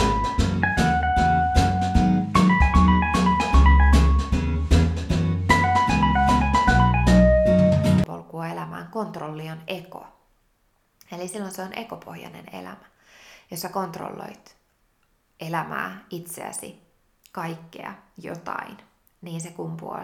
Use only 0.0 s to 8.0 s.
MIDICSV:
0, 0, Header, 1, 5, 480
1, 0, Start_track
1, 0, Tempo, 393185
1, 468, Time_signature, 4, 2, 24, 8
1, 9812, End_track
2, 0, Start_track
2, 0, Title_t, "Pedal steel guitar"
2, 0, Program_c, 0, 26
2, 0, Note_on_c, 0, 83, 107
2, 449, Note_off_c, 0, 83, 0
2, 774, Note_on_c, 0, 80, 97
2, 939, Note_on_c, 0, 78, 87
2, 942, Note_off_c, 0, 80, 0
2, 1243, Note_off_c, 0, 78, 0
2, 1256, Note_on_c, 0, 78, 107
2, 2655, Note_off_c, 0, 78, 0
2, 2875, Note_on_c, 0, 85, 105
2, 3028, Note_off_c, 0, 85, 0
2, 3046, Note_on_c, 0, 83, 83
2, 3194, Note_off_c, 0, 83, 0
2, 3196, Note_on_c, 0, 80, 95
2, 3342, Note_on_c, 0, 85, 104
2, 3348, Note_off_c, 0, 80, 0
2, 3501, Note_off_c, 0, 85, 0
2, 3515, Note_on_c, 0, 83, 84
2, 3668, Note_off_c, 0, 83, 0
2, 3691, Note_on_c, 0, 80, 94
2, 3833, Note_on_c, 0, 85, 87
2, 3836, Note_off_c, 0, 80, 0
2, 3978, Note_off_c, 0, 85, 0
2, 3983, Note_on_c, 0, 83, 81
2, 4142, Note_off_c, 0, 83, 0
2, 4149, Note_on_c, 0, 80, 91
2, 4305, Note_off_c, 0, 80, 0
2, 4324, Note_on_c, 0, 85, 99
2, 4460, Note_off_c, 0, 85, 0
2, 4465, Note_on_c, 0, 83, 89
2, 4623, Note_off_c, 0, 83, 0
2, 4635, Note_on_c, 0, 80, 92
2, 4788, Note_off_c, 0, 80, 0
2, 4793, Note_on_c, 0, 85, 93
2, 5722, Note_off_c, 0, 85, 0
2, 6720, Note_on_c, 0, 83, 100
2, 6869, Note_off_c, 0, 83, 0
2, 6883, Note_on_c, 0, 78, 87
2, 7031, Note_off_c, 0, 78, 0
2, 7032, Note_on_c, 0, 83, 96
2, 7185, Note_off_c, 0, 83, 0
2, 7197, Note_on_c, 0, 80, 93
2, 7348, Note_off_c, 0, 80, 0
2, 7356, Note_on_c, 0, 83, 91
2, 7507, Note_off_c, 0, 83, 0
2, 7513, Note_on_c, 0, 78, 93
2, 7665, Note_off_c, 0, 78, 0
2, 7675, Note_on_c, 0, 83, 92
2, 7825, Note_off_c, 0, 83, 0
2, 7830, Note_on_c, 0, 80, 82
2, 7984, Note_off_c, 0, 80, 0
2, 7991, Note_on_c, 0, 83, 96
2, 8144, Note_off_c, 0, 83, 0
2, 8150, Note_on_c, 0, 78, 94
2, 8298, Note_on_c, 0, 83, 91
2, 8303, Note_off_c, 0, 78, 0
2, 8457, Note_off_c, 0, 83, 0
2, 8472, Note_on_c, 0, 80, 90
2, 8624, Note_off_c, 0, 80, 0
2, 8636, Note_on_c, 0, 75, 92
2, 9812, Note_off_c, 0, 75, 0
2, 9812, End_track
3, 0, Start_track
3, 0, Title_t, "Steel-string acoustic guitar"
3, 0, Program_c, 1, 25
3, 0, Note_on_c, 1, 49, 73
3, 0, Note_on_c, 1, 56, 82
3, 0, Note_on_c, 1, 59, 84
3, 0, Note_on_c, 1, 65, 85
3, 0, Note_on_c, 1, 68, 80
3, 124, Note_off_c, 1, 49, 0
3, 126, Note_off_c, 1, 56, 0
3, 129, Note_off_c, 1, 65, 0
3, 130, Note_off_c, 1, 68, 0
3, 131, Note_off_c, 1, 59, 0
3, 475, Note_on_c, 1, 49, 61
3, 479, Note_on_c, 1, 52, 58
3, 483, Note_on_c, 1, 58, 64
3, 484, Note_on_c, 1, 61, 64
3, 488, Note_on_c, 1, 66, 67
3, 739, Note_off_c, 1, 49, 0
3, 741, Note_off_c, 1, 52, 0
3, 743, Note_off_c, 1, 58, 0
3, 743, Note_off_c, 1, 61, 0
3, 745, Note_off_c, 1, 66, 0
3, 943, Note_on_c, 1, 49, 81
3, 948, Note_on_c, 1, 52, 79
3, 953, Note_on_c, 1, 58, 75
3, 958, Note_on_c, 1, 61, 73
3, 959, Note_on_c, 1, 66, 88
3, 1087, Note_off_c, 1, 49, 0
3, 1090, Note_off_c, 1, 52, 0
3, 1092, Note_off_c, 1, 58, 0
3, 1095, Note_off_c, 1, 61, 0
3, 1095, Note_off_c, 1, 66, 0
3, 1418, Note_on_c, 1, 49, 63
3, 1422, Note_on_c, 1, 52, 66
3, 1427, Note_on_c, 1, 58, 60
3, 1429, Note_on_c, 1, 61, 63
3, 1431, Note_on_c, 1, 66, 66
3, 1691, Note_off_c, 1, 49, 0
3, 1693, Note_off_c, 1, 52, 0
3, 1695, Note_off_c, 1, 58, 0
3, 1696, Note_off_c, 1, 61, 0
3, 1698, Note_off_c, 1, 66, 0
3, 1886, Note_on_c, 1, 49, 67
3, 1893, Note_on_c, 1, 52, 72
3, 1897, Note_on_c, 1, 58, 73
3, 1902, Note_on_c, 1, 66, 88
3, 1904, Note_on_c, 1, 61, 86
3, 2039, Note_off_c, 1, 49, 0
3, 2043, Note_off_c, 1, 52, 0
3, 2044, Note_off_c, 1, 58, 0
3, 2047, Note_off_c, 1, 66, 0
3, 2048, Note_off_c, 1, 61, 0
3, 2373, Note_on_c, 1, 51, 62
3, 2377, Note_on_c, 1, 54, 61
3, 2381, Note_on_c, 1, 63, 65
3, 2382, Note_on_c, 1, 59, 73
3, 2388, Note_on_c, 1, 68, 59
3, 2649, Note_off_c, 1, 51, 0
3, 2651, Note_off_c, 1, 54, 0
3, 2653, Note_off_c, 1, 59, 0
3, 2653, Note_off_c, 1, 63, 0
3, 2656, Note_off_c, 1, 68, 0
3, 2863, Note_on_c, 1, 51, 82
3, 2865, Note_on_c, 1, 54, 81
3, 2868, Note_on_c, 1, 59, 76
3, 2874, Note_on_c, 1, 63, 81
3, 2877, Note_on_c, 1, 68, 86
3, 3008, Note_off_c, 1, 51, 0
3, 3009, Note_off_c, 1, 54, 0
3, 3010, Note_off_c, 1, 59, 0
3, 3014, Note_off_c, 1, 63, 0
3, 3015, Note_off_c, 1, 68, 0
3, 3350, Note_on_c, 1, 51, 62
3, 3353, Note_on_c, 1, 54, 66
3, 3355, Note_on_c, 1, 59, 67
3, 3361, Note_on_c, 1, 63, 69
3, 3362, Note_on_c, 1, 68, 69
3, 3617, Note_off_c, 1, 51, 0
3, 3619, Note_off_c, 1, 54, 0
3, 3620, Note_off_c, 1, 59, 0
3, 3623, Note_off_c, 1, 63, 0
3, 3623, Note_off_c, 1, 68, 0
3, 3826, Note_on_c, 1, 51, 72
3, 3829, Note_on_c, 1, 54, 70
3, 3836, Note_on_c, 1, 63, 79
3, 3836, Note_on_c, 1, 68, 89
3, 3838, Note_on_c, 1, 59, 73
3, 3969, Note_off_c, 1, 51, 0
3, 3971, Note_off_c, 1, 54, 0
3, 3974, Note_off_c, 1, 63, 0
3, 3975, Note_off_c, 1, 68, 0
3, 3976, Note_off_c, 1, 59, 0
3, 4304, Note_on_c, 1, 49, 66
3, 4309, Note_on_c, 1, 52, 60
3, 4312, Note_on_c, 1, 59, 71
3, 4313, Note_on_c, 1, 61, 61
3, 4317, Note_on_c, 1, 68, 69
3, 4574, Note_off_c, 1, 49, 0
3, 4577, Note_off_c, 1, 52, 0
3, 4578, Note_off_c, 1, 59, 0
3, 4578, Note_off_c, 1, 61, 0
3, 4581, Note_off_c, 1, 68, 0
3, 4792, Note_on_c, 1, 49, 78
3, 4796, Note_on_c, 1, 59, 80
3, 4798, Note_on_c, 1, 52, 82
3, 4805, Note_on_c, 1, 61, 80
3, 4807, Note_on_c, 1, 68, 96
3, 4932, Note_off_c, 1, 49, 0
3, 4934, Note_off_c, 1, 59, 0
3, 4935, Note_off_c, 1, 52, 0
3, 4939, Note_off_c, 1, 61, 0
3, 4940, Note_off_c, 1, 68, 0
3, 5276, Note_on_c, 1, 59, 67
3, 5277, Note_on_c, 1, 49, 69
3, 5282, Note_on_c, 1, 52, 61
3, 5288, Note_on_c, 1, 61, 63
3, 5288, Note_on_c, 1, 68, 70
3, 5540, Note_off_c, 1, 49, 0
3, 5540, Note_off_c, 1, 59, 0
3, 5543, Note_off_c, 1, 52, 0
3, 5546, Note_off_c, 1, 61, 0
3, 5546, Note_off_c, 1, 68, 0
3, 5745, Note_on_c, 1, 49, 75
3, 5746, Note_on_c, 1, 52, 78
3, 5750, Note_on_c, 1, 61, 81
3, 5752, Note_on_c, 1, 68, 80
3, 5754, Note_on_c, 1, 59, 84
3, 5889, Note_off_c, 1, 49, 0
3, 5889, Note_off_c, 1, 52, 0
3, 5891, Note_off_c, 1, 61, 0
3, 5892, Note_off_c, 1, 68, 0
3, 5893, Note_off_c, 1, 59, 0
3, 6215, Note_on_c, 1, 47, 63
3, 6221, Note_on_c, 1, 52, 70
3, 6223, Note_on_c, 1, 59, 73
3, 6224, Note_on_c, 1, 61, 65
3, 6232, Note_on_c, 1, 66, 71
3, 6489, Note_off_c, 1, 47, 0
3, 6492, Note_off_c, 1, 52, 0
3, 6493, Note_off_c, 1, 59, 0
3, 6494, Note_off_c, 1, 61, 0
3, 6498, Note_off_c, 1, 66, 0
3, 6705, Note_on_c, 1, 47, 69
3, 6707, Note_on_c, 1, 52, 83
3, 6708, Note_on_c, 1, 59, 86
3, 6712, Note_on_c, 1, 61, 91
3, 6716, Note_on_c, 1, 66, 84
3, 6848, Note_off_c, 1, 47, 0
3, 6849, Note_off_c, 1, 52, 0
3, 6850, Note_off_c, 1, 59, 0
3, 6852, Note_off_c, 1, 61, 0
3, 6853, Note_off_c, 1, 66, 0
3, 7168, Note_on_c, 1, 47, 65
3, 7171, Note_on_c, 1, 52, 73
3, 7172, Note_on_c, 1, 59, 69
3, 7183, Note_on_c, 1, 66, 71
3, 7185, Note_on_c, 1, 61, 76
3, 7445, Note_off_c, 1, 47, 0
3, 7446, Note_off_c, 1, 52, 0
3, 7447, Note_off_c, 1, 59, 0
3, 7452, Note_off_c, 1, 66, 0
3, 7453, Note_off_c, 1, 61, 0
3, 7652, Note_on_c, 1, 47, 73
3, 7661, Note_on_c, 1, 52, 75
3, 7662, Note_on_c, 1, 59, 86
3, 7671, Note_on_c, 1, 66, 79
3, 7672, Note_on_c, 1, 61, 88
3, 7801, Note_off_c, 1, 47, 0
3, 7805, Note_off_c, 1, 52, 0
3, 7806, Note_off_c, 1, 59, 0
3, 7810, Note_off_c, 1, 66, 0
3, 7811, Note_off_c, 1, 61, 0
3, 8145, Note_on_c, 1, 47, 58
3, 8151, Note_on_c, 1, 54, 66
3, 8151, Note_on_c, 1, 58, 62
3, 8156, Note_on_c, 1, 63, 65
3, 8159, Note_on_c, 1, 66, 78
3, 8413, Note_off_c, 1, 47, 0
3, 8415, Note_off_c, 1, 54, 0
3, 8416, Note_off_c, 1, 58, 0
3, 8418, Note_off_c, 1, 63, 0
3, 8419, Note_off_c, 1, 66, 0
3, 8624, Note_on_c, 1, 47, 74
3, 8629, Note_on_c, 1, 58, 86
3, 8631, Note_on_c, 1, 54, 80
3, 8633, Note_on_c, 1, 63, 94
3, 8638, Note_on_c, 1, 66, 77
3, 8766, Note_off_c, 1, 47, 0
3, 8769, Note_off_c, 1, 58, 0
3, 8770, Note_off_c, 1, 54, 0
3, 8771, Note_off_c, 1, 63, 0
3, 8774, Note_off_c, 1, 66, 0
3, 9109, Note_on_c, 1, 54, 72
3, 9110, Note_on_c, 1, 47, 64
3, 9115, Note_on_c, 1, 58, 71
3, 9119, Note_on_c, 1, 63, 67
3, 9120, Note_on_c, 1, 66, 76
3, 9374, Note_off_c, 1, 54, 0
3, 9375, Note_off_c, 1, 47, 0
3, 9377, Note_off_c, 1, 58, 0
3, 9379, Note_off_c, 1, 63, 0
3, 9380, Note_off_c, 1, 66, 0
3, 9565, Note_on_c, 1, 47, 80
3, 9572, Note_on_c, 1, 54, 81
3, 9575, Note_on_c, 1, 58, 81
3, 9576, Note_on_c, 1, 63, 86
3, 9581, Note_on_c, 1, 66, 84
3, 9716, Note_off_c, 1, 47, 0
3, 9720, Note_off_c, 1, 54, 0
3, 9721, Note_off_c, 1, 58, 0
3, 9722, Note_off_c, 1, 63, 0
3, 9724, Note_off_c, 1, 66, 0
3, 9812, End_track
4, 0, Start_track
4, 0, Title_t, "Upright bass"
4, 0, Program_c, 2, 32
4, 0, Note_on_c, 2, 32, 81
4, 272, Note_off_c, 2, 32, 0
4, 462, Note_on_c, 2, 42, 90
4, 849, Note_off_c, 2, 42, 0
4, 944, Note_on_c, 2, 39, 76
4, 1354, Note_off_c, 2, 39, 0
4, 1423, Note_on_c, 2, 40, 82
4, 1834, Note_off_c, 2, 40, 0
4, 1905, Note_on_c, 2, 42, 84
4, 2315, Note_off_c, 2, 42, 0
4, 2383, Note_on_c, 2, 44, 80
4, 3154, Note_off_c, 2, 44, 0
4, 3350, Note_on_c, 2, 39, 76
4, 4118, Note_off_c, 2, 39, 0
4, 4311, Note_on_c, 2, 37, 88
4, 5078, Note_off_c, 2, 37, 0
4, 5276, Note_on_c, 2, 39, 83
4, 5681, Note_off_c, 2, 39, 0
4, 5747, Note_on_c, 2, 40, 84
4, 6156, Note_off_c, 2, 40, 0
4, 6231, Note_on_c, 2, 42, 91
4, 6998, Note_off_c, 2, 42, 0
4, 7192, Note_on_c, 2, 37, 88
4, 7957, Note_off_c, 2, 37, 0
4, 8145, Note_on_c, 2, 35, 92
4, 8913, Note_off_c, 2, 35, 0
4, 9101, Note_on_c, 2, 42, 88
4, 9812, Note_off_c, 2, 42, 0
4, 9812, End_track
5, 0, Start_track
5, 0, Title_t, "Drums"
5, 287, Note_on_c, 9, 38, 43
5, 410, Note_off_c, 9, 38, 0
5, 464, Note_on_c, 9, 36, 20
5, 470, Note_on_c, 9, 25, 44
5, 470, Note_on_c, 9, 38, 49
5, 586, Note_off_c, 9, 36, 0
5, 592, Note_off_c, 9, 38, 0
5, 943, Note_on_c, 9, 36, 21
5, 943, Note_on_c, 9, 38, 73
5, 943, Note_on_c, 9, 44, 52
5, 1065, Note_off_c, 9, 36, 0
5, 1066, Note_off_c, 9, 38, 0
5, 1066, Note_off_c, 9, 44, 0
5, 1424, Note_on_c, 9, 36, 24
5, 1431, Note_off_c, 9, 25, 0
5, 1431, Note_on_c, 9, 25, 46
5, 1431, Note_on_c, 9, 38, 47
5, 1546, Note_off_c, 9, 36, 0
5, 1553, Note_off_c, 9, 38, 0
5, 1904, Note_on_c, 9, 38, 71
5, 1904, Note_on_c, 9, 44, 54
5, 1905, Note_on_c, 9, 36, 24
5, 2026, Note_off_c, 9, 38, 0
5, 2026, Note_off_c, 9, 44, 0
5, 2027, Note_off_c, 9, 36, 0
5, 2212, Note_on_c, 9, 38, 41
5, 2334, Note_off_c, 9, 38, 0
5, 2380, Note_off_c, 9, 25, 0
5, 2380, Note_on_c, 9, 25, 46
5, 2380, Note_on_c, 9, 38, 43
5, 2384, Note_on_c, 9, 36, 29
5, 2502, Note_off_c, 9, 38, 0
5, 2506, Note_off_c, 9, 36, 0
5, 2868, Note_on_c, 9, 36, 20
5, 2870, Note_on_c, 9, 38, 78
5, 2870, Note_on_c, 9, 44, 54
5, 2990, Note_off_c, 9, 36, 0
5, 2992, Note_off_c, 9, 38, 0
5, 2992, Note_off_c, 9, 44, 0
5, 3178, Note_on_c, 9, 36, 56
5, 3180, Note_on_c, 9, 38, 38
5, 3300, Note_off_c, 9, 36, 0
5, 3302, Note_off_c, 9, 38, 0
5, 3352, Note_on_c, 9, 36, 24
5, 3355, Note_off_c, 9, 25, 0
5, 3355, Note_on_c, 9, 25, 41
5, 3355, Note_on_c, 9, 38, 41
5, 3474, Note_off_c, 9, 36, 0
5, 3477, Note_off_c, 9, 38, 0
5, 3831, Note_on_c, 9, 36, 20
5, 3835, Note_on_c, 9, 38, 70
5, 3835, Note_on_c, 9, 44, 60
5, 3953, Note_off_c, 9, 36, 0
5, 3957, Note_off_c, 9, 38, 0
5, 3957, Note_off_c, 9, 44, 0
5, 4145, Note_on_c, 9, 38, 45
5, 4267, Note_off_c, 9, 38, 0
5, 4312, Note_on_c, 9, 36, 20
5, 4318, Note_off_c, 9, 25, 0
5, 4318, Note_on_c, 9, 25, 46
5, 4318, Note_on_c, 9, 38, 52
5, 4434, Note_off_c, 9, 36, 0
5, 4440, Note_off_c, 9, 38, 0
5, 4793, Note_on_c, 9, 36, 19
5, 4799, Note_on_c, 9, 38, 77
5, 4799, Note_on_c, 9, 44, 63
5, 4915, Note_off_c, 9, 36, 0
5, 4921, Note_off_c, 9, 38, 0
5, 4921, Note_off_c, 9, 44, 0
5, 5109, Note_on_c, 9, 38, 41
5, 5231, Note_off_c, 9, 38, 0
5, 5272, Note_on_c, 9, 36, 26
5, 5281, Note_off_c, 9, 25, 0
5, 5281, Note_on_c, 9, 25, 43
5, 5281, Note_on_c, 9, 38, 41
5, 5394, Note_off_c, 9, 36, 0
5, 5403, Note_off_c, 9, 38, 0
5, 5750, Note_on_c, 9, 36, 21
5, 5750, Note_on_c, 9, 38, 67
5, 5750, Note_on_c, 9, 44, 51
5, 5872, Note_off_c, 9, 36, 0
5, 5872, Note_off_c, 9, 38, 0
5, 5872, Note_off_c, 9, 44, 0
5, 6059, Note_on_c, 9, 38, 42
5, 6181, Note_off_c, 9, 38, 0
5, 6229, Note_on_c, 9, 36, 23
5, 6234, Note_off_c, 9, 25, 0
5, 6234, Note_on_c, 9, 25, 47
5, 6234, Note_on_c, 9, 38, 49
5, 6351, Note_off_c, 9, 36, 0
5, 6356, Note_off_c, 9, 38, 0
5, 6706, Note_on_c, 9, 36, 25
5, 6706, Note_on_c, 9, 38, 74
5, 6706, Note_on_c, 9, 44, 63
5, 6828, Note_off_c, 9, 36, 0
5, 6828, Note_off_c, 9, 38, 0
5, 6828, Note_off_c, 9, 44, 0
5, 7018, Note_on_c, 9, 38, 44
5, 7140, Note_off_c, 9, 38, 0
5, 7187, Note_off_c, 9, 25, 0
5, 7187, Note_on_c, 9, 25, 55
5, 7187, Note_on_c, 9, 36, 19
5, 7187, Note_on_c, 9, 38, 49
5, 7309, Note_off_c, 9, 38, 0
5, 7310, Note_off_c, 9, 36, 0
5, 7668, Note_on_c, 9, 36, 23
5, 7674, Note_on_c, 9, 38, 69
5, 7674, Note_on_c, 9, 44, 51
5, 7790, Note_off_c, 9, 36, 0
5, 7796, Note_off_c, 9, 38, 0
5, 7796, Note_off_c, 9, 44, 0
5, 7976, Note_on_c, 9, 38, 54
5, 8098, Note_off_c, 9, 38, 0
5, 8146, Note_on_c, 9, 36, 26
5, 8151, Note_off_c, 9, 25, 0
5, 8151, Note_on_c, 9, 25, 51
5, 8151, Note_on_c, 9, 38, 48
5, 8268, Note_off_c, 9, 36, 0
5, 8273, Note_off_c, 9, 38, 0
5, 8625, Note_on_c, 9, 36, 19
5, 8627, Note_on_c, 9, 38, 76
5, 8627, Note_on_c, 9, 44, 51
5, 8747, Note_off_c, 9, 36, 0
5, 8749, Note_off_c, 9, 38, 0
5, 8749, Note_off_c, 9, 44, 0
5, 9260, Note_on_c, 9, 47, 61
5, 9382, Note_off_c, 9, 47, 0
5, 9422, Note_on_c, 9, 47, 80
5, 9544, Note_off_c, 9, 47, 0
5, 9585, Note_on_c, 9, 44, 57
5, 9585, Note_on_c, 9, 47, 67
5, 9707, Note_off_c, 9, 44, 0
5, 9707, Note_off_c, 9, 47, 0
5, 9743, Note_on_c, 9, 47, 78
5, 9812, Note_off_c, 9, 25, 0
5, 9812, Note_off_c, 9, 47, 0
5, 9812, End_track
0, 0, End_of_file